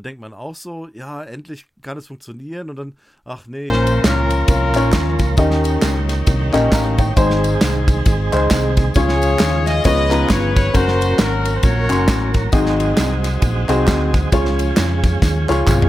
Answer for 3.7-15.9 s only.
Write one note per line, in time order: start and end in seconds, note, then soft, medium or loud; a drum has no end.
3.70 3.97 A#1 loud
3.70 4.27 A#2 medium
3.70 5.35 F3 medium
3.70 7.12 A#3 medium
3.70 4.15 C#4 medium
3.70 7.13 C#4 medium
3.70 4.03 F4 medium
3.70 4.15 F4 medium
3.70 4.15 A#4 medium
3.70 5.36 A#4 medium
3.70 4.00 C5 loud
3.70 snare soft
3.87 ride bell medium
3.87 tambourine medium
4.03 4.42 C#2 medium
4.03 4.49 C#4 medium
4.03 4.49 F4 medium
4.03 4.48 A#4 loud
4.03 snare loud
4.03 clap loud
4.03 ride bell medium
4.03 tambourine loud
4.30 ride bell medium
4.30 tambourine medium
4.48 4.75 C2 medium
4.48 5.34 C#4 medium
4.48 5.34 F4 medium
4.48 5.16 A#4 loud
4.48 kick loud
4.48 ride bell medium
4.48 tambourine medium
4.74 4.90 A#1 medium
4.74 5.14 C#4 medium
4.74 5.15 F4 medium
4.74 5.15 C#5 medium
4.74 clap medium
4.74 ride bell medium
4.74 tambourine medium
4.93 5.16 D#2 medium
4.93 kick medium
4.93 snare loud
4.93 clap loud
4.93 ride bell medium
4.93 tambourine loud
5.19 5.35 C#2 loud
5.19 kick medium
5.19 ride bell medium
5.19 tambourine medium
5.37 5.76 D#2 loud
5.37 7.14 D#3 medium
5.37 6.05 D#3 medium
5.37 5.93 C#4 medium
5.37 5.93 D#4 medium
5.37 7.14 G4 medium
5.37 5.93 G4 medium
5.37 5.93 A#4 medium
5.37 5.93 D#5 loud
5.37 kick loud
5.37 ride bell medium
5.37 tambourine medium
5.51 snare soft
5.64 ride bell medium
5.64 tambourine medium
5.82 6.21 C#2 loud
5.82 snare loud
5.82 clap loud
5.82 ride bell medium
5.82 tambourine loud
6.09 snare soft
6.09 ride bell medium
6.09 tambourine medium
6.27 6.50 C2 loud
6.27 kick loud
6.27 ride bell medium
6.27 tambourine medium
6.53 6.69 A#1 medium
6.53 6.92 C#4 loud
6.53 6.93 D#4 medium
6.53 6.93 G4 medium
6.53 6.93 A#4 medium
6.53 6.72 D#5 loud
6.53 clap medium
6.53 ride bell medium
6.53 tambourine medium
6.72 7.10 A1 medium
6.72 6.98 F5 medium
6.72 6.97 A#5 medium
6.72 kick loud
6.72 snare loud
6.72 clap loud
6.72 ride bell medium
6.72 tambourine loud
6.98 7.41 C#5 medium
6.98 7.41 G5 medium
6.98 kick medium
6.98 ride bell medium
6.98 tambourine medium
7.16 7.55 G#1 loud
7.16 7.84 G#2 medium
7.16 8.94 D#3 medium
7.16 9.83 G#3 medium
7.16 8.94 C4 medium
7.16 7.71 D#4 medium
7.16 7.72 G#4 medium
7.16 10.71 G#4 medium
7.16 7.72 C5 loud
7.16 kick loud
7.16 ride bell medium
7.16 tambourine medium
7.30 snare soft
7.44 ride bell medium
7.44 tambourine medium
7.61 8.00 C2 loud
7.61 snare loud
7.61 clap medium
7.61 ride bell medium
7.61 tambourine medium
7.88 kick loud
7.88 ride bell medium
7.88 tambourine medium
8.06 8.29 G#1 loud
8.06 kick loud
8.06 ride bell medium
8.06 tambourine medium
8.32 8.48 C#2 medium
8.32 8.71 D#4 medium
8.32 8.72 G#4 medium
8.32 8.72 C5 loud
8.32 clap medium
8.32 ride bell medium
8.32 tambourine medium
8.51 8.89 C2 loud
8.51 kick medium
8.51 snare loud
8.51 clap loud
8.51 ride bell medium
8.51 tambourine loud
8.77 kick loud
8.77 ride bell medium
8.77 tambourine medium
8.94 9.34 C#2 loud
8.94 9.63 C#3 medium
8.94 10.72 F3 medium
8.94 12.49 C#4 medium
8.94 9.51 F4 medium
8.94 9.81 F4 medium
8.94 9.51 G#4 medium
8.94 9.81 G#4 medium
8.94 9.63 C#5 loud
8.94 9.51 C#5 medium
8.94 kick loud
8.94 ride bell medium
8.94 tambourine medium
9.09 snare soft
9.22 ride bell medium
9.22 tambourine medium
9.39 9.79 D#2 loud
9.39 snare loud
9.39 clap loud
9.39 ride bell medium
9.39 tambourine loud
9.66 9.84 D#5 loud
9.66 snare soft
9.66 ride bell medium
9.66 tambourine medium
9.84 10.23 C#2 loud
9.84 10.52 C#3 medium
9.84 10.06 B3 medium
9.84 10.74 B3 medium
9.84 10.06 C#4 medium
9.84 10.06 F4 medium
9.84 10.06 G#4 medium
9.84 10.71 G#4 loud
9.84 10.71 B4 loud
9.84 10.06 C#5 medium
9.84 10.27 D#5 loud
9.84 kick loud
9.84 ride bell medium
9.84 tambourine medium
10.10 10.50 B3 medium
10.10 10.50 C#4 medium
10.10 10.50 F4 medium
10.10 10.50 G#4 medium
10.10 10.50 A#5 medium
10.10 clap medium
10.10 ride bell medium
10.10 tambourine medium
10.30 10.68 G1 loud
10.30 10.54 C#5 loud
10.30 kick medium
10.30 snare loud
10.30 clap loud
10.30 ride bell medium
10.30 tambourine loud
10.55 10.73 C#5 loud
10.55 kick loud
10.55 ride bell medium
10.55 tambourine medium
10.73 11.13 F#1 loud
10.73 14.30 F#3 medium
10.73 12.52 A#3 medium
10.73 11.29 C#4 medium
10.73 11.29 F#4 medium
10.73 11.20 F#4 medium
10.73 11.29 A#4 medium
10.73 12.52 A#4 medium
10.73 11.19 C5 loud
10.73 kick loud
10.73 ride bell medium
10.73 tambourine medium
10.88 snare soft
11.01 ride bell medium
11.01 tambourine medium
11.19 11.57 G#1 medium
11.19 12.06 C#4 medium
11.19 11.63 F#4 medium
11.19 11.56 A#4 medium
11.19 snare loud
11.19 clap loud
11.19 ride bell medium
11.19 tambourine loud
11.45 ride bell medium
11.45 tambourine medium
11.55 11.63 C5 medium
11.63 11.86 A#1 loud
11.63 12.50 F#4 medium
11.63 12.50 A#4 medium
11.63 12.35 C#5 loud
11.63 kick loud
11.63 ride bell medium
11.63 tambourine medium
11.89 12.06 F#1 medium
11.89 12.29 C#4 medium
11.89 12.29 F#4 medium
11.89 12.30 C6 medium
11.89 clap medium
11.89 ride bell medium
11.89 tambourine medium
12.08 12.47 A1 loud
12.08 kick loud
12.08 snare loud
12.08 clap loud
12.08 ride bell medium
12.08 tambourine loud
12.34 kick medium
12.34 ride bell medium
12.34 tambourine soft
12.52 12.91 G#1 loud
12.52 13.20 G#2 medium
12.52 13.08 C4 medium
12.52 14.30 C4 medium
12.52 14.30 D#4 medium
12.52 13.08 D#4 medium
12.52 13.08 F#4 medium
12.52 15.89 G#4 medium
12.52 13.08 G#4 medium
12.52 13.08 D#5 medium
12.52 kick loud
12.52 ride bell medium
12.52 tambourine medium
12.66 snare soft
12.80 ride bell medium
12.80 tambourine medium
12.97 13.36 C2 loud
12.97 snare loud
12.97 clap loud
12.97 ride bell medium
12.97 tambourine loud
13.24 snare soft
13.24 ride bell medium
13.24 tambourine medium
13.42 13.65 A#1 loud
13.42 kick loud
13.42 ride bell medium
13.42 tambourine medium
13.69 13.85 C2 loud
13.69 14.08 C4 loud
13.69 14.08 D#4 medium
13.69 14.08 F#4 medium
13.69 14.09 G#4 medium
13.69 14.08 C5 loud
13.69 clap medium
13.69 ride bell medium
13.69 tambourine medium
13.88 14.26 D2 medium
13.88 kick medium
13.88 snare loud
13.88 clap loud
13.88 ride bell medium
13.88 tambourine loud
14.14 kick loud
14.14 ride bell medium
14.14 tambourine medium
14.32 14.71 C#2 loud
14.32 15.00 C#3 medium
14.32 15.89 F3 medium
14.32 15.89 G#3 medium
14.32 15.89 C#4 medium
14.32 14.88 F4 medium
14.32 14.88 G#4 medium
14.32 14.88 C#5 medium
14.32 kick loud
14.32 ride bell medium
14.32 tambourine medium
14.45 snare soft
14.59 ride bell medium
14.59 tambourine medium
14.77 15.16 F2 medium
14.77 snare loud
14.77 clap loud
14.77 ride bell medium
14.77 tambourine loud
15.04 kick loud
15.04 ride bell medium
15.04 tambourine medium
15.22 15.45 D#2 loud
15.22 kick loud
15.22 snare medium
15.22 tambourine medium
15.49 15.64 C#2 loud
15.49 15.88 F4 medium
15.49 15.88 G#4 medium
15.49 15.88 C#5 loud
15.49 clap medium
15.49 tambourine medium
15.67 15.89 C2 medium
15.67 kick medium
15.67 clap loud
15.67 mid tom medium
15.67 tambourine loud
15.82 floor tom loud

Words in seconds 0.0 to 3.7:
denkt man auch so, ja, endlich kann es funktionieren und dann, ach nee,